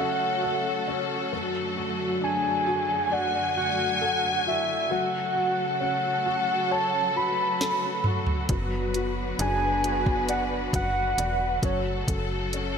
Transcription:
Already playing: string section C#3 F#3 A3 F#4 A4, grand piano F#3 A4
0.00 grand piano C#4, soft synth lead F#5
0.43 grand piano A4
0.88 grand piano C#4
1.32 string section F#2 D3 F#3, grand piano F#3
1.77 grand piano F#4
2.21 grand piano D4, soft synth lead G#5
2.67 grand piano F#4
3.12 grand piano D5, soft synth lead F#5, string section G#5
3.57 grand piano F#4, soft synth lead F#5
4.01 grand piano A4
4.46 grand piano F#4, soft synth lead E5
4.91 string section C#3 F#3 F#4 A4, grand piano F#3, soft synth lead F#5
5.35 grand piano F#4
5.80 grand piano C#4, soft synth lead F#5
6.26 grand piano F#4
6.71 grand piano C#5, soft synth lead A5
7.16 grand piano F#4, soft synth lead B5
7.61 grand piano A4, snare
8.04 grand piano F#4, mid tom
8.26 floor tom
8.49 fm bass F#1, string section D3 B3 B4, grand piano F#3, kick, closed hi-hat
8.94 grand piano F#4, closed hi-hat
9.39 fm bass F#1, grand piano D4, soft synth lead G#5, closed hi-hat
9.84 grand piano F#4, closed hi-hat
10.06 kick
10.29 grand piano D5, soft synth lead F#5, closed hi-hat
10.73 fm bass F#1, grand piano F#4, soft synth lead F#5, kick, closed hi-hat
11.18 fm bass E1, grand piano D5, closed hi-hat
11.62 fm bass F#1, string section C#3 F#3 A3 A4, grand piano F#3, soft synth lead C#5, kick, closed hi-hat
12.08 fm bass F#1, grand piano A4, kick, closed hi-hat
12.53 grand piano C#4, closed hi-hat

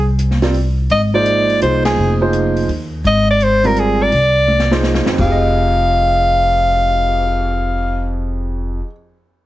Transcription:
Already playing: upright bass C2
0.19 closed hi-hat
0.31 snare
0.42 grand piano G3 C4 F4 A#4 D5, snare, open hi-hat
0.54 open hi-hat
0.90 upright bass G#1, soprano saxophone D#5, open hi-hat
1.14 grand piano F3 A#3 D#4 G#4 C5, soprano saxophone D5
1.26 closed hi-hat
1.49 open hi-hat
1.61 upright bass C2, grand piano F3 A#3 D#4 G#4 C5, soprano saxophone C5, closed hi-hat
1.85 soprano saxophone G#4, snare, ride
1.97 upright bass F1
2.21 grand piano F3 A#3 D#4 G#4 C5
2.33 closed hi-hat
2.57 open hi-hat
2.68 upright bass D#2, open hi-hat
3.04 upright bass G#1, soprano saxophone D#5, open hi-hat
3.30 soprano saxophone D5
3.40 soprano saxophone C5, closed hi-hat
3.64 grand piano G3 C4 F4 A#4 D5, soprano saxophone A#4, open hi-hat
3.76 soprano saxophone G#4, closed hi-hat
4.02 soprano saxophone D5
4.12 upright bass C2, open hi-hat
4.48 high tom
4.59 snare
4.71 grand piano F3 A#3 D#4 G#4 C5, snare
4.83 snare
4.95 snare
5.06 grand piano F2, muted upright bass stroke, snare
5.12 grand piano F3
5.18 upright bass F1, grand piano G4, soprano saxophone F5, kick, crash
5.25 grand piano G#4
5.31 grand piano D#5
5.42 cymbal swell

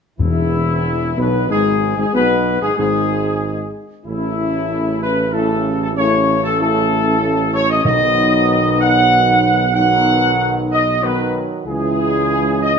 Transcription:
0.19 tuba E1, trombone section E2, timpani E2, french horn section E3, trumpet section E4
1.17 tuba B1, trombone section B2, french horn section B3, trumpet section B4
1.49 tuba G#1, trombone section G#2, french horn section G#3, trumpet section G#4
1.97 tuba G#1, trombone section G#2, french horn section G#3, trumpet section G#4
2.13 tuba B1, trombone section B2, french horn section B3, trumpet section B4
2.61 tuba G#1, trombone section G#2, french horn section G#3, trumpet section G#4
2.77 tuba G#1, trombone section G#2, french horn section G#3, trumpet section G#4
4.04 tuba A1, trombone section C#3 A3, french horn section C#4 E4, trumpet section E4
5.02 trumpet section B4
5.32 trombone section C#3 A3, french horn section C#4 E4, trumpet section A4
5.81 trumpet section A4
5.96 trombone section C#3 A3, french horn section C#4 E4, trumpet section C#5
6.44 trumpet section A4
6.59 trombone section C#3 A3, french horn section C#4 E4, trumpet section A4
7.21 trombone section A3
7.53 trumpet section C#5
7.70 trumpet section D#5
7.84 tuba B1, timpani B2, trombone section D#3 F#3, french horn section B3 D#4, trumpet section D#5
8.80 trumpet section F#5
9.74 trombone section D#3 F#3, french horn section B3 D#4, trumpet section F#5
10.71 trumpet section D#5
11.01 trombone section D#3 F#3, french horn section B3 D#4, trumpet section B4
11.65 tuba C#2, trombone section C#3 E3, french horn section G#3 E4, trumpet section G#4
12.62 trumpet section D#5

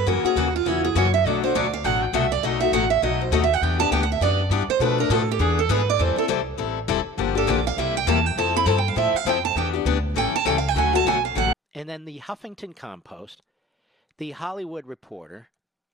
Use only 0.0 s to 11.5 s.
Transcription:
0.06 upright bass F#2, steel-string acoustic guitar C#3 E3 A#3 C#4 F#4 A#4
0.24 steel-string acoustic guitar A#3 C#4 F#4 G#4, muted upright bass stroke
0.36 upright bass D#2, steel-string acoustic guitar C#3 E3 A#3 C#4 F#4
0.56 steel-string acoustic guitar F4
0.65 upright bass E2, steel-string acoustic guitar C#3 E3 A#3 C#4 E4 F#4
0.84 steel-string acoustic guitar G#4
0.95 upright bass F#2, steel-string acoustic guitar C#3 E3 A#3 C#4 F#4 C#5
1.14 steel-string acoustic guitar E5
1.24 upright bass B1, steel-string acoustic guitar B2 F#3 A3 D4 F#4 D5
1.43 steel-string acoustic guitar A3 D4 F#4 C5
1.54 upright bass D2, steel-string acoustic guitar B2 F#3 A3 D4 F#4 D5
1.74 steel-string acoustic guitar F5
1.84 upright bass A1, steel-string acoustic guitar B2 F#3 A3 D4 F#4 F#5
2.03 steel-string acoustic guitar G5
2.13 upright bass C2, steel-string acoustic guitar B2 F#3 A3 D4 F#4 E5
2.32 steel-string acoustic guitar D5
2.42 upright bass B1, steel-string acoustic guitar B2 F#3 A3 D#4 F#4 D#5
2.60 steel-string acoustic guitar A3 D#4 F#4 E5
2.72 upright bass A1, steel-string acoustic guitar B2 F#3 A3 D#4 F#4 F#5
2.90 steel-string acoustic guitar E5
3.02 upright bass B1, steel-string acoustic guitar B2 F#3 A3 D#4 F#4 D#5
3.21 steel-string acoustic guitar C5
3.31 upright bass D#2, steel-string acoustic guitar B2 F#3 A3 D#4 F#4 D#5
3.44 steel-string acoustic guitar E5
3.53 steel-string acoustic guitar F#5
3.61 upright bass E2, steel-string acoustic guitar E3 B3 D4 G4 G5
3.79 steel-string acoustic guitar B3 D4 G4 A5
3.91 upright bass D2, steel-string acoustic guitar E3 B3 D4 G4 G5
4.03 steel-string acoustic guitar F#5
4.12 steel-string acoustic guitar E5
4.20 upright bass F#2, steel-string acoustic guitar E3 B3 D4 G4 D5
4.50 upright bass G2, steel-string acoustic guitar E3 B3 D4 G4
4.68 steel-string acoustic guitar C5, muted upright bass stroke
4.80 upright bass B2, steel-string acoustic guitar B2 F3 A3 D4 A4 B4
4.98 steel-string acoustic guitar A3 D4 A4 A#4
5.10 upright bass A2, steel-string acoustic guitar B2 F3 A3 D4 A4
5.31 steel-string acoustic guitar G4
5.39 upright bass E2, steel-string acoustic guitar E3 B3 D4 G#4
5.59 steel-string acoustic guitar A4
5.69 upright bass G#2, steel-string acoustic guitar E3 B3 D4 G#4 B4
5.90 steel-string acoustic guitar D5
5.99 upright bass E2, steel-string acoustic guitar E3 G3 C4 E4 A4 C5
6.16 steel-string acoustic guitar C4 E4 A4, muted upright bass stroke
6.28 upright bass C2, steel-string acoustic guitar E3 G3 C4 E4 A4
6.58 upright bass A1, steel-string acoustic guitar E3 G3 C4 E4 A4
6.88 upright bass E1, steel-string acoustic guitar E3 G3 C4 E4 A4
7.06 muted upright bass stroke
7.17 upright bass G1, steel-string acoustic guitar D3 F3 A#3 D4 G4
7.35 steel-string acoustic guitar A#3 D4 G4 A4
7.47 upright bass A#1, steel-string acoustic guitar D3 F3 A#3 D4 G4 D5
7.67 steel-string acoustic guitar F5
7.77 upright bass C2, steel-string acoustic guitar C3 G3 A#3 E4 G4 E5
7.97 steel-string acoustic guitar G5
8.07 upright bass E2, steel-string acoustic guitar C3 G3 A#3 E4 G4 A5
8.26 steel-string acoustic guitar G5
8.36 upright bass F2, steel-string acoustic guitar F3 C4 E4 A4 A5
8.55 steel-string acoustic guitar C4 E4 A4 B5
8.66 upright bass G2, steel-string acoustic guitar F3 C4 E4 A4 A5
8.78 steel-string acoustic guitar G5
8.88 steel-string acoustic guitar F5
8.96 upright bass A2, steel-string acoustic guitar F3 C4 E4 A4 E5
9.14 steel-string acoustic guitar F5, muted upright bass stroke
9.25 upright bass F2, steel-string acoustic guitar F3 C4 E4 A4 G5
9.45 steel-string acoustic guitar A5
9.55 upright bass E2, steel-string acoustic guitar E3 B3 D4 G4 G5
9.73 steel-string acoustic guitar B3 D4 G4
9.85 upright bass D2, steel-string acoustic guitar E3 B3 D4 G4
10.14 upright bass A1, steel-string acoustic guitar E3 G3 C#4 E4 A4 G5
10.33 steel-string acoustic guitar A5, muted upright bass stroke
10.45 upright bass C#2, steel-string acoustic guitar E3 G3 C#4 E4 A4 G5
10.58 steel-string acoustic guitar F5
10.68 steel-string acoustic guitar G5
10.75 upright bass D2, steel-string acoustic guitar D3 F#3 A3 C#4 F#4 G#5
10.93 steel-string acoustic guitar A3 C#4 F#4 A5
11.04 upright bass B1, steel-string acoustic guitar D3 F#3 A3 C#4 F#4 G#5
11.25 steel-string acoustic guitar F5
11.35 upright bass A1, steel-string acoustic guitar D3 F#3 A3 C#4 F#4 F#5

